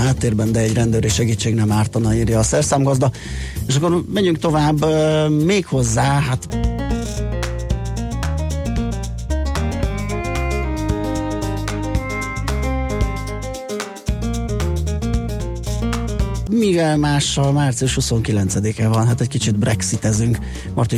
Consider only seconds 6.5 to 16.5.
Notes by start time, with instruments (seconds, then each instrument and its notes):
6.51 fingered electric bass A#1, steel-string acoustic guitar A#3, shaker
6.64 kick, shaker
6.79 steel-string acoustic guitar C#4
6.89 steel-string acoustic guitar A#3, kick, shaker
6.94 shaker
6.98 shaker
7.02 shaker
7.05 steel-string acoustic guitar G#3, shaker
7.08 shaker
7.11 shaker
7.14 shaker
7.16 fingered electric bass A#1, steel-string acoustic guitar G#3, shaker
7.32 steel-string acoustic guitar F3
7.43 clap, shaker
7.59 shaker
7.70 fingered electric bass A#1, steel-string acoustic guitar G3, kick, shaker
7.85 shaker
7.97 steel-string acoustic guitar A#3, shaker
8.11 fingered electric bass A#1, steel-string acoustic guitar C#4, shaker
8.23 fingered electric bass D#2, clap, shaker
8.38 steel-string acoustic guitar D#4, shaker
8.50 steel-string acoustic guitar C#4, shaker
8.64 fingered electric bass A#1, steel-string acoustic guitar A#3, shaker
8.76 steel-string acoustic guitar A#3, kick, shaker
8.92 steel-string acoustic guitar G3, shaker
9.03 shaker
9.18 shaker
9.29 fingered electric bass C#2, steel-string acoustic guitar D#4, shaker
9.45 steel-string acoustic guitar C#4, shaker
9.56 fingered electric bass D#2, steel-string acoustic guitar G3, cello A#3, clap, shaker
9.70 fingered electric bass F1, steel-string acoustic guitar C#4, shaker
9.83 fingered electric bass G#1, steel-string acoustic guitar G3, cello G#3, kick, closed hi-hat, shaker
9.98 closed hi-hat, shaker
10.09 steel-string acoustic guitar G#3, cello F4, shaker
10.24 fingered electric bass G#1, steel-string acoustic guitar C4, shaker
10.35 fingered electric bass C2, clap, closed hi-hat, shaker
10.51 steel-string acoustic guitar G#3, closed hi-hat, shaker
10.63 steel-string acoustic guitar G3, cello D#4
10.77 fingered electric bass G#1, closed hi-hat, shaker
10.89 steel-string acoustic guitar G#3, kick, closed hi-hat, shaker
11.04 steel-string acoustic guitar C4, closed hi-hat
11.15 kick, shaker
11.31 steel-string acoustic guitar G#3, shaker
11.42 fingered electric bass G#1, steel-string acoustic guitar G3, closed hi-hat, shaker
11.57 closed hi-hat
11.68 steel-string acoustic guitar G#3, cello D#4, clap, shaker
11.83 steel-string acoustic guitar C4, shaker
11.95 cello C4, kick, closed hi-hat, shaker
12.10 steel-string acoustic guitar G#3, closed hi-hat, shaker
12.22 steel-string acoustic guitar G3, shaker
12.36 fingered electric bass G#1, shaker
12.42 cello C#4
12.48 fingered electric bass C2, steel-string acoustic guitar G#3, cello C4, clap, closed hi-hat, shaker
12.63 steel-string acoustic guitar C4, closed hi-hat, shaker
12.89 fingered electric bass G#1, steel-string acoustic guitar G#3, closed hi-hat, shaker
13.01 steel-string acoustic guitar G3, kick, closed hi-hat, shaker
13.16 closed hi-hat
13.27 steel-string acoustic guitar G#3, shaker
13.42 steel-string acoustic guitar C4, shaker
13.54 closed hi-hat, shaker
13.69 steel-string acoustic guitar G#3, closed hi-hat, shaker
13.80 steel-string acoustic guitar G3, clap, shaker
13.96 closed hi-hat, shaker
14.06 fingered electric bass A#1, steel-string acoustic guitar G#3, kick, closed hi-hat, shaker
14.22 steel-string acoustic guitar A#3, closed hi-hat, shaker
14.34 shaker
14.48 fingered electric bass A#1, steel-string acoustic guitar G#3, shaker
14.60 fingered electric bass D#2, steel-string acoustic guitar F3, clap, closed hi-hat, shaker
14.76 closed hi-hat, shaker
14.87 steel-string acoustic guitar G#3, shaker
15.02 fingered electric bass A#1, steel-string acoustic guitar A#3, closed hi-hat, shaker
15.14 kick, shaker
15.28 steel-string acoustic guitar G#3, closed hi-hat
15.40 steel-string acoustic guitar F3, kick, shaker
15.56 shaker
15.63 closed hi-hat, shaker
15.66 fingered electric bass A#1, steel-string acoustic guitar G#3, shaker
15.70 shaker
15.72 shaker
15.74 shaker
15.77 shaker
15.82 steel-string acoustic guitar A#3
15.93 clap, closed hi-hat, shaker
16.08 steel-string acoustic guitar G#3, shaker
16.19 fingered electric bass A#1, steel-string acoustic guitar G3, kick, closed hi-hat, shaker
16.35 closed hi-hat, shaker